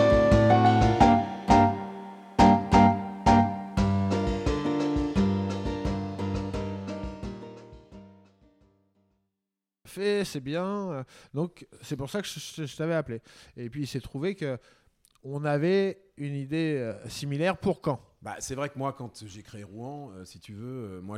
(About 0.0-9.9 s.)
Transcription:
0.00 0.29 D3 medium
0.00 0.43 A3 medium
0.00 0.43 C4 medium
0.00 0.44 F#4 medium
0.00 0.50 D5 loud
0.10 0.27 A2 medium
0.10 kick medium
0.10 ride soft
0.31 0.91 A2 loud
0.31 0.97 A2 medium
0.31 kick medium
0.31 cross-stick medium
0.31 ride soft
0.50 0.79 A3 medium
0.50 0.79 C4 medium
0.50 0.79 F#4 medium
0.50 0.63 F#5 medium
0.65 0.98 F#5 medium
0.65 ride soft
0.81 1.00 D4 medium
0.81 1.00 F4 medium
0.81 1.00 A#4 medium
0.81 kick medium
0.81 cross-stick medium
0.81 ride soft
1.00 1.14 G2 medium
1.00 1.12 G3 medium
1.00 1.12 A#3 medium
1.00 1.12 D4 medium
1.00 1.12 F5 loud
1.00 1.12 G5 loud
1.00 1.12 A#5 medium
1.00 kick medium
1.00 snare medium
1.48 1.63 G2 medium
1.48 1.63 G3 medium
1.48 1.63 A#3 medium
1.48 1.63 D4 medium
1.48 1.62 F5 medium
1.48 1.62 G5 medium
1.48 1.62 A#5 medium
1.48 kick medium
1.48 snare medium
2.38 2.52 G2 medium
2.38 2.51 G3 loud
2.38 2.51 A#3 loud
2.38 2.51 D4 loud
2.38 2.50 F5 medium
2.38 2.50 G5 loud
2.38 2.50 A#5 medium
2.38 kick medium
2.38 snare medium
2.72 2.85 G2 loud
2.72 2.85 G3 medium
2.72 2.85 A#3 medium
2.72 2.85 D4 medium
2.72 2.85 F5 loud
2.72 2.85 G5 loud
2.72 2.85 A#5 loud
2.72 kick medium
2.72 snare medium
3.26 3.39 G2 medium
3.26 3.38 G3 medium
3.26 3.38 A#3 medium
3.26 3.38 D4 medium
3.26 3.37 F5 medium
3.26 3.37 G5 medium
3.26 3.37 A#5 medium
3.26 kick medium
3.26 snare medium
3.77 4.36 G2 medium
3.77 4.43 G3 medium
3.77 kick medium
3.77 cross-stick medium
3.77 ride soft
4.11 4.58 D4 medium
4.11 4.58 F4 medium
4.11 4.58 A#4 medium
4.11 cross-stick medium
4.11 ride soft
4.26 kick medium
4.26 ride soft
4.46 5.05 D3 medium
4.46 5.13 D3 medium
4.46 kick medium
4.46 cross-stick medium
4.46 ride soft
4.64 5.10 D4 medium
4.64 5.11 F4 medium
4.64 5.11 A#4 medium
4.79 cross-stick medium
4.79 ride soft
4.96 kick medium
4.96 ride soft
5.16 5.74 G2 medium
5.16 5.82 G3 medium
5.16 5.62 D4 medium
5.16 5.63 F4 medium
5.16 5.63 A#4 medium
5.16 kick medium
5.16 cross-stick medium
5.16 ride soft
5.49 cross-stick medium
5.49 ride soft
5.65 6.13 D4 medium
5.65 6.13 F4 medium
5.65 6.13 A#4 medium
5.65 kick medium
5.65 ride soft
5.84 6.14 G2 medium
5.84 6.50 D3 medium
5.84 kick medium
5.84 cross-stick medium
5.84 ride soft
6.18 6.48 G2 medium
6.18 6.48 D4 soft
6.18 6.48 F4 soft
6.18 6.48 A#4 medium
6.18 ride soft
6.34 kick medium
6.34 cross-stick medium
6.34 ride soft
6.53 7.12 G2 loud
6.53 7.19 G3 soft
6.53 6.74 D4 medium
6.53 6.74 D#4 soft
6.53 6.74 A#4 medium
6.53 kick medium
6.53 cross-stick medium
6.53 ride soft
6.87 7.34 D4 medium
6.87 7.35 D#4 soft
6.87 7.35 A#4 medium
6.87 cross-stick medium
6.87 ride soft
7.03 kick medium
7.03 ride soft
7.23 7.82 A#2 medium
7.23 7.89 G3 medium
7.23 kick medium
7.23 cross-stick medium
7.23 ride soft
7.41 7.87 D4 medium
7.41 7.87 D#4 medium
7.41 7.88 A#4 medium
7.56 cross-stick medium
7.56 ride soft
7.72 kick medium
7.72 ride soft
7.92 8.51 G2 medium
7.92 8.58 G3 medium
7.92 8.25 D4 soft
7.92 8.25 D#4 medium
7.92 8.25 A#4 medium
7.92 kick medium
7.92 cross-stick medium
7.92 ride soft
8.25 cross-stick medium
8.25 ride soft
8.41 8.89 D4 medium
8.41 8.90 D#4 medium
8.41 8.90 A#4 medium
8.41 kick medium
8.41 ride soft
8.61 8.91 G2 medium
8.61 9.27 G3 medium
8.61 kick medium
8.61 cross-stick medium
8.61 ride soft
8.94 9.25 G2 medium
8.94 9.16 D4 soft
8.94 9.16 D#4 soft
8.94 9.16 A#4 medium
8.94 ride soft
9.10 kick medium
9.10 cross-stick medium
9.10 ride soft

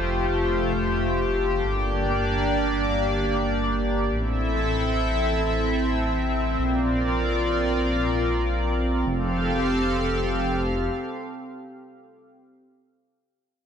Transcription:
0.00 1.61 F1 medium
0.00 1.62 A3 medium
0.00 1.60 F4 medium
0.00 4.08 G4 medium
0.00 1.60 C5 medium
1.64 4.09 G1 medium
1.64 4.09 A#3 medium
1.64 4.09 D4 medium
1.64 4.09 D5 medium
4.12 6.56 A1 medium
4.12 9.03 C4 medium
4.12 6.57 E4 medium
4.12 6.57 A4 medium
4.12 6.57 E5 medium
6.59 9.04 A#1 medium
6.59 9.04 F4 medium
6.59 9.04 A#4 medium
6.59 9.04 D5 medium
9.07 10.88 F1 medium
9.07 12.17 C4 medium
9.07 12.16 G4 medium
9.07 12.17 A4 medium
9.07 12.17 F5 medium

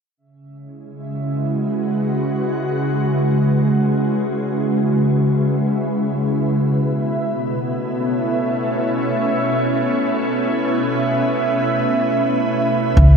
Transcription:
0.17 6.57 C#3 medium
0.17 13.16 E5 medium
0.46 6.57 G#3 medium
0.59 13.16 E4 medium
0.93 8.09 F#4 medium
1.11 13.16 B4 medium
6.57 12.97 B2 medium
7.14 12.97 A3 medium
7.37 13.16 C#4 medium
12.96 13.16 C#2 medium
12.96 13.16 C#3 medium
12.96 kick loud

